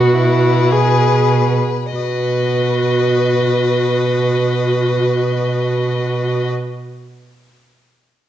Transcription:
Already playing: B2 F#4 B4
0.16 E4
0.72 G#4
1.95 B2 F#4 B4 D#5

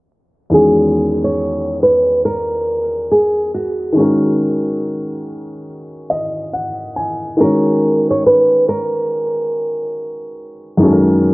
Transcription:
0.50 E2 D#3 G#3
0.54 C#4 F#4 G#4
1.24 C#5
1.83 B4
2.25 A#4
3.11 G#4
3.54 F#4
3.92 D#3 G#3 C#4
3.98 F#4 A#4
6.10 D#5
6.53 F#5
6.96 G#5
7.37 D#3 G#3 C#4 A#4
7.42 F#4 C#5
8.11 C#5
8.26 B4
8.68 A#4
10.77 F#2 D#3 G#3
10.82 C#4 F#4 A4
10.92 A#4

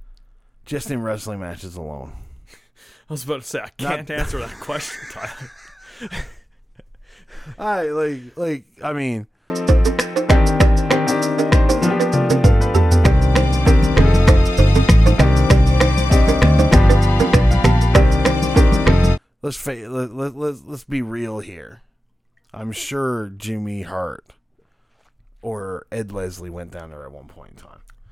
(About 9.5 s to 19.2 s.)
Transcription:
Already playing: F3 C4 D#4 A4
9.56 shaker
9.68 D#4 C5, kick, shaker
9.85 C4 A4, shaker
9.99 finger snap, cross-stick, shaker
10.16 D#4 C5, shaker
10.28 D3 C4 D4 G4 D#5, finger snap, kick, cross-stick, shaker
10.35 D#3
10.47 shaker
10.60 G4 D5, finger snap, kick, cross-stick, shaker
10.77 shaker
10.90 D#3 C4 D4 D#4 G4 C5, finger snap, cross-stick, shaker
11.07 D#3 C4 D4 G4, shaker
11.22 shaker
11.38 D4 G4 A#4 D#5, shaker
11.52 D#4 C5, finger snap, kick, cross-stick, shaker
11.69 A#3 D#4 G4 C5, shaker
11.81 F3 B3 D4 F4, high tom, shaker
11.91 G4
12.00 D4 B4, shaker
12.13 A3 F4 D5, mid tom, shaker
12.30 C4 A#4, mid tom, shaker
12.44 D4 A4 B4 F5, kick, mid tom, shaker
12.61 D4 B4, shaker
12.75 B3 G4 A4 A5, floor tom, shaker
12.91 B3 G4, floor tom, shaker
13.04 C2 D#3 C4 D4 G4 C5 D5 D6, finger snap, kick, cross-stick, shaker
13.22 shaker
13.35 D#4 C5, finger snap, cross-stick, high conga, shaker
13.53 high conga, shaker
13.65 D#3 C4 D4 G4 A#4, kick, shaker
13.83 high conga, shaker
13.96 F1 F3 C4 D#4 G#4 A4 F5 D#6, finger snap, cross-stick, low conga
14.05 A4
14.14 high conga, shaker
14.27 D#4 C5, finger snap, kick, cross-stick, shaker
14.45 shaker
14.57 G1 D#4 C5, shaker
14.75 C4 A4, high conga, shaker
14.89 A1, finger snap, kick, cross-stick, shaker
15.06 D#4 C5, high conga, shaker
15.18 C2 D#3 C4 D4 G4 C5 D5 D#5 D6, finger snap, cross-stick, high conga, low conga, shaker
15.37 shaker
15.50 C2 G4 D5, finger snap, kick, cross-stick, shaker
15.67 shaker
15.80 D#4 C5, finger snap, cross-stick, high conga, shaker
15.98 high conga, shaker
16.10 C4 D4 D#4 G4, kick, shaker
16.27 D4 A#4, high conga, shaker
16.42 D2, finger snap, cross-stick, low conga
16.59 D#4 C5, high conga, shaker
16.71 G1 F3 B3 D4 G4 F5 B5, finger snap, kick, cross-stick, shaker
16.89 D4 B4, shaker
17.02 shaker
17.20 C4 A#4, high conga, shaker
17.33 B1 D4 B4 D5, finger snap, kick, cross-stick, shaker
17.51 F5, high conga, shaker
17.64 A#1 B3 G4 A5, finger snap, cross-stick, high conga, low conga, shaker
17.81 shaker
17.94 C2 D#3 C4 D4 G4 C5 D5 D6, finger snap, kick, cross-stick, shaker
18.12 shaker
18.25 D#4 C5, finger snap, cross-stick, high conga, shaker
18.43 high conga, shaker
18.55 D#3 C4 D4 G4 A#4, kick, shaker
18.72 high conga, shaker
18.85 F1 F3 C4 D#4 A4 F5 D#6, finger snap, cross-stick, low conga
19.04 high conga, shaker

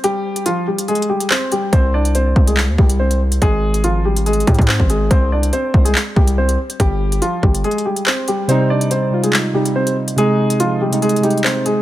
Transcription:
0.04 G3 G4, closed hi-hat
0.36 closed hi-hat
0.46 F3 F4, closed hi-hat
0.67 G3 G4
0.78 closed hi-hat
0.88 G#3 G#4, closed hi-hat
0.95 closed hi-hat
1.02 closed hi-hat
1.09 G3 G4
1.20 closed hi-hat
1.30 C4 C5, clap
1.52 G3 G4, closed hi-hat
1.73 C2 C4 C5, kick, closed hi-hat
1.94 D4 D5
2.05 closed hi-hat
2.15 C4 C5, closed hi-hat
2.36 C2, kick
2.47 G#3 G#4, closed hi-hat
2.57 clap
2.68 D#2
2.78 C2 G3 G4, kick
2.89 closed hi-hat
3.00 C4 C5
3.11 closed hi-hat
3.32 closed hi-hat
3.42 G#1 G#3 G#4, kick, closed hi-hat
3.74 closed hi-hat
3.84 F3 F4, closed hi-hat
4.05 G3 G4
4.16 closed hi-hat
4.26 G#3 G#4, closed hi-hat
4.33 closed hi-hat
4.40 closed hi-hat
4.47 G#2 G3 G4, kick, closed hi-hat
4.54 closed hi-hat
4.59 G#2, kick, closed hi-hat
4.68 C4 C5, clap
4.80 G#1, kick
4.90 G#3 G#4, closed hi-hat
5.11 C2 C4 C5, kick, closed hi-hat
5.32 D4 D5
5.43 closed hi-hat
5.53 C4 C5, closed hi-hat
5.74 C2, kick
5.85 G#3 G#4, closed hi-hat
5.95 clap
6.16 C2 G3 G4, kick
6.27 closed hi-hat
6.38 C4 C5
6.49 closed hi-hat
6.70 closed hi-hat
6.80 G1 G3 G4, kick, closed hi-hat
7.12 closed hi-hat
7.22 F3 F4, closed hi-hat
7.43 G1 G3 G4, kick
7.55 closed hi-hat
7.64 G#3 G#4, closed hi-hat
7.71 closed hi-hat
7.78 closed hi-hat
7.86 G3 G4
7.96 closed hi-hat
8.06 C4 C5, clap
8.28 G3 G4, closed hi-hat
8.48 C3 G3 C4 D#4 C5, closed hi-hat
8.70 D4 D5
8.81 closed hi-hat
8.91 C4 C5, closed hi-hat
9.10 C3 G3 F4
9.23 G#3 G#4, closed hi-hat
9.33 clap
9.53 C3 G3 D#4 G4
9.65 closed hi-hat
9.76 C4 C5
9.87 closed hi-hat
10.08 closed hi-hat
10.16 C3 G#3 D#4 G#4, closed hi-hat
10.50 closed hi-hat
10.60 F3 F4, closed hi-hat
10.81 G3 G4
10.90 C3 G#3 D#4, closed hi-hat
11.02 G#3 G#4, closed hi-hat
11.09 closed hi-hat
11.16 closed hi-hat
11.21 C3 G3 G#3 D#4 G4, closed hi-hat
11.30 closed hi-hat
11.38 closed hi-hat
11.44 C4 C5, clap
11.66 G#3 G#4, closed hi-hat

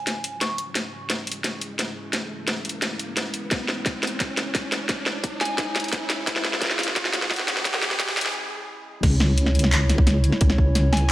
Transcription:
Already playing: G#3 C#4 E4 C#5 G#5, riser
0.07 snare, closed hi-hat
0.24 closed hi-hat
0.41 C#6, snare, closed hi-hat
0.50 C#6
0.58 closed hi-hat
0.75 G#4, snare, closed hi-hat
1.10 snare, closed hi-hat
1.27 closed hi-hat
1.32 closed hi-hat
1.44 snare, closed hi-hat
1.61 closed hi-hat
1.79 snare, closed hi-hat
2.13 snare, closed hi-hat
2.48 snare, closed hi-hat
2.65 closed hi-hat
2.69 closed hi-hat
2.82 snare, closed hi-hat
2.99 closed hi-hat
3.17 snare, closed hi-hat
3.34 closed hi-hat
3.51 C#5, kick, snare, closed hi-hat
3.68 snare
3.86 kick, snare, closed hi-hat
4.03 snare, closed hi-hat
4.07 closed hi-hat
4.20 kick, snare, closed hi-hat
4.37 snare, closed hi-hat
4.55 kick, snare, closed hi-hat
4.72 snare, closed hi-hat
4.89 kick, snare, closed hi-hat
5.06 snare
5.24 kick, closed hi-hat
5.41 G#5, snare, closed hi-hat
5.45 closed hi-hat
5.58 kick, snare, closed hi-hat
5.76 snare, closed hi-hat
5.80 closed hi-hat
5.84 closed hi-hat
5.88 closed hi-hat
5.93 kick, snare, closed hi-hat
6.10 snare, closed hi-hat
6.27 G#4, kick, snare, closed hi-hat
6.36 snare
6.45 snare
6.53 snare
6.61 kick, snare, closed hi-hat
6.64 snare
6.67 snare
6.70 snare
6.72 snare
6.74 snare
6.76 snare
6.79 snare, closed hi-hat
6.83 closed hi-hat
6.88 snare
6.96 kick, snare, closed hi-hat
7.05 snare
7.13 snare, closed hi-hat
7.22 snare
7.31 kick, snare, closed hi-hat
7.34 closed hi-hat
7.36 snare, closed hi-hat
7.48 snare, closed hi-hat
7.57 snare
7.65 kick, snare, closed hi-hat
7.74 snare
7.82 snare, closed hi-hat
7.91 snare
8.00 kick, snare, closed hi-hat
8.09 snare
8.17 snare, closed hi-hat
8.21 closed hi-hat
8.26 snare
9.03 C#2 G#3 C#4 E4 C#5, kick, snare, closed hi-hat, crash
9.20 snare
9.38 closed hi-hat
9.46 snare
9.55 closed hi-hat
9.59 closed hi-hat
9.64 snare
9.72 clap, closed hi-hat
9.89 snare, closed hi-hat
9.98 kick
10.07 snare, closed hi-hat
10.24 closed hi-hat
10.32 snare
10.41 C#2, kick, closed hi-hat
10.50 snare
10.58 kick
10.75 snare, closed hi-hat
10.92 G#5, snare, closed hi-hat
10.97 closed hi-hat

